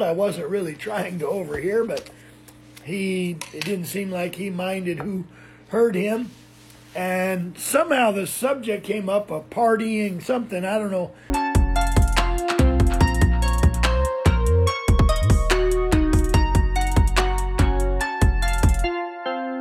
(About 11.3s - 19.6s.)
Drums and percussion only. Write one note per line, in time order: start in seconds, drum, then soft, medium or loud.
11.34 closed hi-hat medium
11.55 kick medium
11.55 closed hi-hat medium
11.76 closed hi-hat medium
11.81 closed hi-hat medium
11.87 closed hi-hat medium
11.92 closed hi-hat medium
11.96 kick loud
11.96 closed hi-hat medium
12.02 closed hi-hat medium
12.08 closed hi-hat medium
12.12 closed hi-hat soft
12.17 clap loud
12.17 closed hi-hat medium
12.38 closed hi-hat medium
12.49 clap medium
12.59 kick loud
12.59 closed hi-hat medium
12.80 kick medium
12.80 closed hi-hat soft
12.87 closed hi-hat soft
12.94 closed hi-hat soft
13.01 kick loud
13.01 closed hi-hat medium
13.07 closed hi-hat medium
13.14 closed hi-hat medium
13.21 kick medium
13.21 closed hi-hat medium
13.42 closed hi-hat medium
13.48 closed hi-hat medium
13.53 closed hi-hat medium
13.58 closed hi-hat medium
13.63 kick medium
13.63 closed hi-hat medium
13.74 closed hi-hat medium
13.84 clap loud
13.84 closed hi-hat medium
14.05 closed hi-hat medium
14.26 kick loud
14.26 closed hi-hat medium
14.46 closed hi-hat medium
14.67 closed hi-hat medium
14.88 kick medium
14.88 closed hi-hat medium
14.99 kick loud
15.09 closed hi-hat medium
15.16 closed hi-hat medium
15.23 closed hi-hat soft
15.30 kick medium
15.30 open hi-hat medium
15.51 clap loud
15.51 closed hi-hat medium
15.72 closed hi-hat medium
15.92 kick loud
15.92 closed hi-hat medium
16.13 kick medium
16.13 closed hi-hat medium
16.13 open hi-hat soft
16.19 closed hi-hat medium
16.24 closed hi-hat soft
16.29 closed hi-hat soft
16.34 kick loud
16.34 closed hi-hat medium
16.55 kick medium
16.55 closed hi-hat medium
16.76 closed hi-hat medium
16.81 closed hi-hat medium
16.87 closed hi-hat medium
16.92 closed hi-hat medium
16.96 kick loud
16.96 closed hi-hat medium
17.07 closed hi-hat medium
17.17 clap loud
17.17 closed hi-hat medium
17.38 closed hi-hat medium
17.59 kick loud
17.59 closed hi-hat medium
17.80 closed hi-hat medium
18.01 closed hi-hat medium
18.22 kick medium
18.22 closed hi-hat medium
18.42 closed hi-hat medium
18.48 closed hi-hat medium
18.53 closed hi-hat medium
18.58 closed hi-hat medium
18.63 kick medium
18.63 closed hi-hat medium
18.69 closed hi-hat medium
18.74 closed hi-hat medium
18.79 closed hi-hat soft